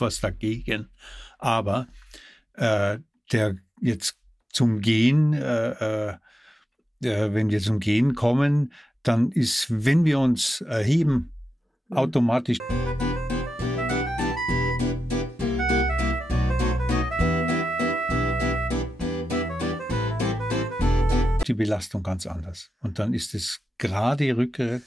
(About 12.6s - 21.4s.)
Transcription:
Already playing: melodica C5
12.69 upright bass E1, steel-string acoustic guitar E3 B3 D4 G4
12.86 melodica B4
12.99 steel-string acoustic guitar E3 B3 D4 G4, melodica B4
13.16 melodica C5
13.30 steel-string acoustic guitar E3 B3 D4 G4, melodica C5
13.46 melodica D5
13.59 upright bass B1, steel-string acoustic guitar E3 G3 B3 D4 E4 G4 B4
13.78 melodica E5
13.89 steel-string acoustic guitar E3 G3 B3 D4 E4 G4 B4, melodica F#5
14.06 melodica G5
14.18 steel-string acoustic guitar E3 G3 B3 D4 E4 G4 B4, melodica A5
14.36 melodica B5
14.48 upright bass E1, steel-string acoustic guitar E3 G3 B3 D4 E4 G4 B4
14.79 steel-string acoustic guitar E3 G3 B3 D4 E4 G4 B4
15.10 steel-string acoustic guitar E3 G3 B3 D4 E4 G4 B4
15.39 upright bass C2, steel-string acoustic guitar C3 G3 A#3 E4 G4
15.59 melodica F#5
15.69 steel-string acoustic guitar C3 G3 A#3 E4 G4
15.89 melodica E5
15.99 steel-string acoustic guitar C3 G3 A#3 E4 G4
16.20 melodica D5
16.30 upright bass B1, steel-string acoustic guitar B2 D#3 F#3 A3 B3 D#4 F#4 A4, melodica D5
16.50 melodica C5
16.59 steel-string acoustic guitar B2 D#3 F#3 A3 B3 D#4 F#4 A4
16.79 melodica B4
16.89 steel-string acoustic guitar B2 D#3 F#3 A3 B3 D#4 F#4 A4, melodica D#5
17.11 melodica E5
17.19 upright bass E2, steel-string acoustic guitar E3 G3 B3 D4 E4 G4 B4
17.48 steel-string acoustic guitar E3 G3 B3 D4 E4 G4 B4
17.79 steel-string acoustic guitar E3 G3 B3 D4 E4 G4 B4
18.09 upright bass B1, steel-string acoustic guitar E3 G3 B3 D4 E4 G4 B4
18.39 steel-string acoustic guitar E3 G3 B3 D4 E4 G4 B4
18.70 steel-string acoustic guitar E3 G3 B3 D4 E4 G4 B4
18.99 upright bass E2, steel-string acoustic guitar E3 G3 B3 D4 E4 G4 B4
19.30 steel-string acoustic guitar E3 G3 B3 D4 E4 G4 B4, melodica E5
19.49 melodica C#5
19.60 steel-string acoustic guitar E3 G3 B3 D4 E4 G4 B4, melodica D5
19.79 melodica C5
19.89 upright bass A1, steel-string acoustic guitar E3 G3 C4 E4 A4, melodica B4
20.09 melodica E4
20.19 steel-string acoustic guitar E3 G3 C4 E4 A4, melodica G4
20.40 melodica B4
20.50 steel-string acoustic guitar E3 G3 C4 E4 A4, melodica C5
20.70 melodica B4
20.79 upright bass E1, steel-string acoustic guitar E3 G3 B3 D4 E4 G4 B4, melodica A4
21.09 steel-string acoustic guitar E3 G3 B3 D4 E4 G4 B4
21.39 steel-string acoustic guitar E3 G3 D4

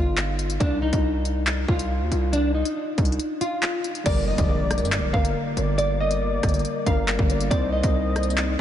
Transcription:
Already playing: 808-style bass G1, nylon-string guitar F4
0.17 clap, closed hi-hat
0.39 closed hi-hat
0.50 closed hi-hat
0.60 808-style bass C2, nylon-string guitar D4, kick, closed hi-hat
0.82 nylon-string guitar D#4
0.93 808-style bass C2, kick, closed hi-hat
1.25 closed hi-hat
1.47 clap, closed hi-hat
1.68 808-style bass C2, nylon-string guitar F4, kick
1.79 closed hi-hat
2.01 808-style bass D#2
2.12 808-style bass C2, closed hi-hat
2.33 nylon-string guitar D4, closed hi-hat
2.54 nylon-string guitar D#4
2.65 closed hi-hat
2.98 808-style bass C2, kick, closed hi-hat
3.05 closed hi-hat
3.12 closed hi-hat
3.19 closed hi-hat
3.41 nylon-string guitar F4, closed hi-hat
3.63 clap, closed hi-hat
3.84 closed hi-hat
3.95 closed hi-hat
4.04 808-style bass G1, synth keys D3 G3 A#4, glass harmonica G3 A#3 A#4, nylon-string guitar D5, soft synth lead D5, kick, closed hi-hat, crash, impact
4.28 nylon-string guitar D#5
4.38 808-style bass A#1, kick, closed hi-hat
4.71 cross-stick, closed hi-hat
4.78 808-style bass G2, closed hi-hat
4.85 closed hi-hat
4.92 clap, closed hi-hat
4.98 808-style bass A#1
5.13 808-style bass G1, soft synth lead A#4, nylon-string guitar F5, kick
5.25 closed hi-hat
5.57 808-style bass G1, soft synth lead D5, closed hi-hat
5.78 nylon-string guitar D5, closed hi-hat
6.00 nylon-string guitar D#5
6.11 closed hi-hat
6.43 808-style bass G1, kick, cross-stick, closed hi-hat
6.49 closed hi-hat
6.54 closed hi-hat
6.59 closed hi-hat
6.65 closed hi-hat
6.86 808-style bass G1, synth keys G3 D4 A#4, soft synth lead A#4, nylon-string guitar F5, kick, closed hi-hat
7.08 clap, closed hi-hat
7.19 808-style bass G1, kick
7.30 soft synth lead D5, closed hi-hat
7.41 closed hi-hat
7.50 808-style bass C2, synth keys C4 D#4 C5, glass harmonica D#4 C5, nylon-string guitar D5, soft synth lead D#5, kick, closed hi-hat
7.72 nylon-string guitar D#5
7.83 808-style bass C2, kick, closed hi-hat
8.16 cross-stick, closed hi-hat
8.23 closed hi-hat
8.30 closed hi-hat
8.37 clap, closed hi-hat

